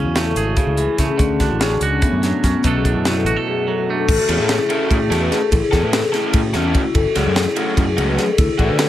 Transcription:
Already playing: C#3 C#4
0.04 E2 F#4
0.14 A3 E4, snare, closed hi-hat
0.24 A4
0.35 G#1 E4 G#4, closed hi-hat
0.46 F#4
0.56 C#3 G#4, kick, closed hi-hat
0.66 C#2 E4
0.77 E3 G#4, closed hi-hat
0.87 E4
0.98 C#3 A3 C#4, kick, snare, closed hi-hat
1.08 G#4
1.18 D2 D3 C#4, kick, closed hi-hat
1.29 G#4
1.39 D4 F#4, kick, snare, closed hi-hat
1.48 A1 E4
1.59 C#4 G#4, snare, closed hi-hat
1.70 F#4
1.81 C#2 D4 F#4, closed hi-hat
1.90 C#4
2.01 A2 B3, kick, closed hi-hat
2.12 F#2 C#4
2.23 F#3 D4, snare, closed hi-hat
2.33 B3
2.43 F#2 C#4, kick, snare, closed hi-hat
2.53 B3
2.64 B1 B2 F#3 A3 C#4 D4 A4, kick, closed hi-hat
2.75 G#4
2.85 D4 E4, kick, closed hi-hat
2.94 F#2 F#4
3.05 A3 E4, snare, closed hi-hat
3.17 A4
3.24 A1 E4 F#4, closed hi-hat
3.36 F#4 A4
3.47 F#2 G#4
3.68 F#3
3.78 F#4
3.88 A3 D4
3.98 A4
4.09 A1 A4, kick, crash
4.18 F#4
4.29 E2 A3 C#4 E4 A4, ride
4.38 A2 A4
4.49 G#4, snare, ride
4.59 E4
4.70 A3 C#4 E4 A4, ride
4.79 F#4
4.89 A2 E4, kick, ride
5.00 G#4
5.10 E2 A3 C#4 E4 F#4 A4, snare, ride
5.21 B4
5.31 G#4, snare, ride
5.41 A4
5.51 A1 E4, kick, ride
5.62 G#4
5.71 E2 A3 C#4 E4 A4, kick, snare, ride
5.82 A2 B4
5.92 A4, snare, ride
6.02 G#4
6.12 A3 C#4 E4 A4, snare, ride
6.23 C#4
6.33 A2 E4, kick, ride
6.54 E2 A3 C#4 E4 A4, snare, ride
6.65 E4
6.74 F#4, kick, ride
6.85 E4
6.95 F#1 A4, kick, ride
7.05 F#4
7.15 C#2 F#3 A3 C#4 F#4 G#4, snare, ride
7.26 F#2 A4
7.35 G#4, snare, ride
7.46 E4
7.56 F#3 A3 C#4 F#4, ride
7.67 F#4
7.77 F#2 E4, kick, ride
7.87 G#4
7.97 C#2 F#3 A3 C#4 F#4, ride
8.08 B4
8.18 G#4, snare, ride
8.29 A4
8.38 D2 E4, kick, ride
8.49 G#4
8.59 A1 D3 A3 D4 F#4 A4, kick, ride
8.69 D3 B4
8.79 A4, snare, ride

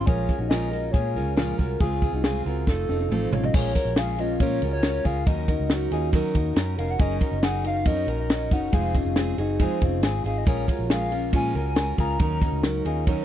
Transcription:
0.06 A#1 A#2 F3 G#3 C#4 F4 G#4 A#4 C#5, kick, closed hi-hat
0.29 G#3 C#4 F4 A#4, kick, closed hi-hat
0.39 A#1 D#4 F#4
0.49 A#2 F3 G#3 C#4 F4 G#4 A#4 D#5, snare, closed hi-hat
0.72 G#3 C#4 F4 F#4 A#4, closed hi-hat
0.91 A#2 G#3 C#4 F4 G#4 C#5, kick, closed hi-hat
0.96 A#4
1.15 C#2 G#3 C#4 F4 A#4, closed hi-hat
1.37 A#2 F3 G#3 C#4 F4 G#4 A#4, snare, closed hi-hat
1.58 C2 G#3 C#4 F4 F#4 A#4, kick, open hi-hat
1.80 C#2 C#3 G#3 C4 F4 G#4, kick, closed hi-hat
2.02 C4 F4 G#4, kick, closed hi-hat
2.13 C2 D#4 F#4
2.24 C#3 G#3 C4 F4 G#4, snare, closed hi-hat
2.46 C#2 C4 F4 F#4 G#4 A#4, closed hi-hat
2.67 F1 A3 C4 D#4 F4 A4, kick, snare
2.88 F1 C4 D#4 A4, high tom
3.00 high tom
3.10 A1 F3 A3 C4 D#4 F4 A4, mid tom
3.31 A1 C4 C#4 D#4 F4 A4 C#5, floor tom
3.44 D#5, floor tom
3.54 A#1 A#2 F3 G#3 C#4 F4 G#4 A#4 C#5, kick, crash
3.75 G#3 C#4 F4 F#4 A#4, kick, ride
3.85 A#1
3.96 G#3 C#4 F4 G#4 F5, snare, ride
4.00 F4 A#4
4.18 G#3 C#4 F4 A#4 D#5, ride
4.40 A#2 F3 G#3 C#4 F4 A#4 C#5, kick, ride
4.61 C#2 G#3 C#4 F4 F#4 A#4, ride
4.73 C#5
4.83 G#3 C#4 F4 A#4, snare, ride
5.04 C#2 G#3 C#4 F4 G#4 A#4 F5, kick, open hi-hat, ride
5.26 D#2 D#3 F#3 C#4 D#4 F#4 A#4 D#5, kick, hi-hat pedal, ride
5.48 C#4 D#4 F#4 A#4, kick, ride
5.59 C#2
5.70 F#3 C#4 D#4 F#4 A#4, snare, ride
5.91 D#2 C#4 D#4 F4 G#4 A#4, ride
6.13 D#3 F#3 C#4 D#4 F#4 A#4, kick, ride
6.35 D#2 C#4 D#4 F#4 A#4, kick, ride
6.55 F#2 F#3 C#4 D#4 F#4 A#4, snare, ride
6.78 F1 C#4 D#4 F#4 A#4 F5, open hi-hat, ride
6.91 F#5
6.99 F#1 F#3 C#4 D#4 G#4 A#4 D#5, kick, hi-hat pedal, ride
7.20 C#4 D#4 F#4 A#4, kick, ride
7.31 F#1
7.42 F#3 C#4 D#4 G#4 A#4 F#5, snare, ride
7.64 C#4 D#4 F#4 A#4 F5, ride
7.85 F#2 F#3 C#4 D#4 A#4 D#5, kick, ride
8.07 A#1 C#4 D#4 F#4 A#4, ride
8.20 D#5
8.29 F#3 C#4 D#4 A#4, snare, ride
8.51 F#1 C#4 D#4 F#4 A#4 F#5, kick, open hi-hat, ride
8.72 F1 F3 G#3 C4 D#4 F4 G#4 F5, kick, hi-hat pedal, ride
8.95 C4 C#4 D#4 F4 G#4, kick, ride
9.05 F1
9.16 G#3 C4 D#4 G#4, snare, ride
9.38 F#1 C4 D#4 F#4 G#4, ride
9.59 F3 G#3 C4 D#4 F4 G#4 C5, kick, ride
9.81 F1 C4 C#4 D#4 F4 G#4, kick, ride
10.02 G#1 G#3 C4 D#4 F4 G#4, snare, ride
10.24 G#1 C4 D#4 F4 G#4 F5, open hi-hat, ride
10.38 D#5
10.45 A#1 A#2 F3 G#3 C#4 F4 G#4 A#4 C#5, kick, hi-hat pedal, ride
10.68 G#3 C#4 F4 F#4 A#4, kick, ride
10.79 A#1
10.90 G#3 C#4 F4 G#4 A#4 F5, snare, ride
11.12 G#3 C#4 F4 A#4, ride
11.33 A#2 F3 G#3 C#4 F4 A#4 G#5, kick, ride
11.55 C#2 G#3 C#4 F4 F#4 A#4 G#5, ride
11.75 G#3 C#4 F4 A#4, snare, ride
11.98 C#2 G#3 C#4 F4 G#4 A#4 A#5, kick, open hi-hat, ride
12.19 D#2 D#3 F#3 C#4 D#4 F#4 A#4 A#5, kick, hi-hat pedal, ride
12.41 C#4 D#4 F#4 A#4, kick, ride
12.52 C#2
12.63 F#3 C#4 D#4 A#4, snare, ride
12.85 D#2 C#4 D#4 F4 G#4 A#4, ride
13.06 D#3 F#3 C#4 D#4 F#4 A#4 C#5, kick, ride

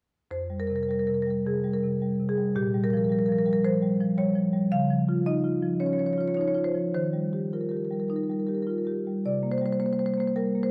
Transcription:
0.31 F2 C5
0.50 G3
0.60 A#4
0.67 C3 A#4
0.76 A#4
0.83 A#4
0.89 G3 A#4
0.99 A#4
1.07 C3 A#4
1.14 A#4
1.22 A#4
1.27 G3 A#4
1.46 C3 G#4
1.64 G3
1.74 A#4
1.84 C3
2.02 G3
2.20 C3
2.29 G#4
2.38 G3
2.55 A#2 G4
2.74 G3
2.84 A#4
2.90 F3 A#4
2.97 A#4
3.05 A#4
3.09 G3 A#4
3.19 A#4
3.26 F3 A#4
3.32 A#4
3.39 A#4
3.46 G3 A#4
3.53 A#4
3.64 F3 C5
3.83 G3
4.01 F3
4.18 G3 C#5
4.35 F3
4.53 G3
4.72 C#3 F5
4.90 F3
5.09 F4
5.26 D#4 D#5
5.44 F4
5.62 F3
5.80 C#4 C#5
5.86 C#5
5.93 C#5
5.98 F3 C#5
6.06 C#5
6.13 C#5
6.18 F4 C#5
6.28 C#5
6.34 D#4 C#5
6.41 C#5
6.48 C#5
6.55 F4 C#5
6.64 C5
6.75 F3
6.94 D#3 C5
7.13 G3
7.33 G4
7.53 F4 A#4
7.61 A#4
7.69 G4 A#4
7.77 A#4
7.85 A#4
7.91 G3 A#4
8.00 A#4
8.08 D#4 A#4
8.16 A#4
8.23 A#4
8.29 G3 A#4
8.39 A#4
8.47 G4 A#4
8.55 A#4
8.62 A#4
8.67 F4 A#4
8.78 A#4
8.85 G4 A#4
9.07 G3
9.26 C3 D5
9.43 A#3
9.52 C5
9.58 G3 C5
9.66 C5
9.73 C5
9.80 A#3 C5
9.86 C5
9.93 C5
9.98 G3 C5
10.06 C5
10.14 C5
10.18 A#3 C5
10.28 C5
10.36 G3 A#4
10.55 A#3
10.63 C5

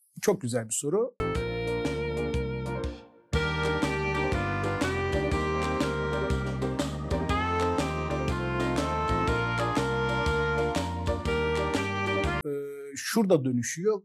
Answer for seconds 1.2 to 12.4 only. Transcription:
Already playing: A1 F3 A3 C4 D#4 A4
1.35 A#1 A#2 F3 A#3 C4 D4 F4 A#4, kick, closed hi-hat
1.41 D4
1.67 A#3 D4 F4 A#4, closed hi-hat
1.85 D2, snare, closed hi-hat
2.16 A#3 D4 F4 G#4, closed hi-hat
2.34 C2, kick, closed hi-hat
2.66 A#3 D4 F4 A#4, closed hi-hat
2.75 A#3 D4 F4 C5
2.83 kick, crash
3.33 D#2 D#3 G3 A#3 D4 F4 G4 A#4, kick, crash, tambourine
3.39 G4
3.64 A#3 D4 D#4 G4 A#4, clap, ride, tambourine
3.83 D2 G4, snare, clap, ride, tambourine
4.14 A#3 D4 D#4 G4 A#4, ride, tambourine
4.23 A#3 D4 D#4 G4 C5
4.32 G1 G2 D#3 G3 B3 D4 E4 F4, kick, ride, tambourine
4.39 F4
4.63 D4 D#4 F4 G4 B4, ride, tambourine
4.81 F1 B3 D4 G4, snare, clap, ride, tambourine
5.12 D2 D4 D#4 F4 G4 D5, kick, ride, tambourine
5.23 D4 D#4 F4 G4 D5
5.31 D#2 D#3 G3 A#3 C4 D#4 G4, kick, ride, tambourine
5.63 C4 D#4 G4 A#4 C5, clap, ride, tambourine
5.80 D2 G4 A#4, snare, clap, ride, tambourine
6.12 C4 D#4 G4 A#4 D5, ride, tambourine
6.21 C4 D#4 G4 A#4 D5
6.30 C2, kick, ride, tambourine
6.46 snare
6.61 C4 D#4 G4 A#4 C5, ride, tambourine
6.79 D2 D#5, snare, clap, ride, tambourine
7.10 E2 C4 D#4 G4 A#4 D5 G5, kick, ride, tambourine
7.20 C4 D#4 G4 A#4 D#5
7.29 F2 D#3 F3 G3 C4 D#4 F4 A4, kick, ride, tambourine
7.35 A3
7.60 C4 D#4 F4 A4 C5, clap, ride, tambourine
7.78 D#2 G4, snare, clap, ride, tambourine
8.10 D2 C4 D#4 F4 G4 A4 D5, ride, tambourine
8.18 C4 D#4 F4 A4 C5
8.28 C2 A3 C4 F4, kick, ride, tambourine
8.59 C4 D#4 F4 A4 D#5, snare, ride, tambourine
8.77 D#2 C4 D#4 A4, snare, clap, ride, tambourine
9.08 A1 C4 D#4 F4 A4 D#5, kick, ride, tambourine
9.18 C4 D#4 F4 A4 D#5
9.26 A#1 A#2 A#3 D4 F4 A#4, kick, ride, tambourine
9.58 A#3 D4 F4 G#4 A#4 D5, clap, ride, tambourine
9.76 C2 D4 F4 A#4, snare, clap, ride, tambourine
10.08 A#3 D4 F4 A#4 D5, ride, tambourine
10.17 A#3 D4 F4 A#4 D5
10.26 D2, kick, ride, tambourine
10.57 A#3 D4 F4 A#4 F5, ride, tambourine
10.76 F2 A#5, snare, clap, ride, tambourine
11.06 A#3 D4 F4 A#4 D5, kick, ride, tambourine
11.17 A#3 D4 A#4 D5
11.25 D#2 D#3 G3 A#3 D4 G4 A#4, kick, ride, tambourine
11.56 D4 D#4 G4 A#4 D5, clap, ride, tambourine
11.74 G2 G4, snare, clap, ride, tambourine
12.06 D4 D#4 G4 A#4 D5, ride, tambourine
12.15 D4 D#4 G4 A#4 D5
12.24 D2 A#3 D4 F4, kick, ride, tambourine

